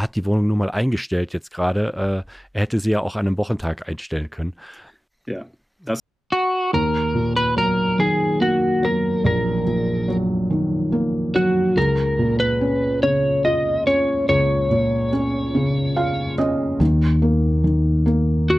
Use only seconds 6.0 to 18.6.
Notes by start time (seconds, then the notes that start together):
6.32 F#4
6.73 D#2 A#4
7.15 A#2
7.36 B4
7.56 F#3 A#4
7.99 D#3 G#4
8.40 A#3 F#4
8.83 F#3 A#4
9.24 A#1 A#4
9.67 A#2
10.08 F#3
10.50 D#3
10.92 A#3
11.35 F#3 F#4
11.77 C#2 A#4
12.19 A#2
12.40 B4
12.61 C#4
13.03 C#3 C#5
13.45 F4 D#5
13.86 C#4 C#5
14.29 C#2 C#5
14.71 A#2
15.13 C#4
15.55 C#3
15.96 F4 F5
16.38 C#4 D#5
16.80 D#2 D#3
17.22 A#3
17.64 D#3
18.06 A#3
18.50 F#4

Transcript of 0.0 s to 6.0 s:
hat die Wohnung nur mal eingestellt jetzt gerade. Äh, er hätte sie ja auch an einem Wochentag einstellen können. Ja, das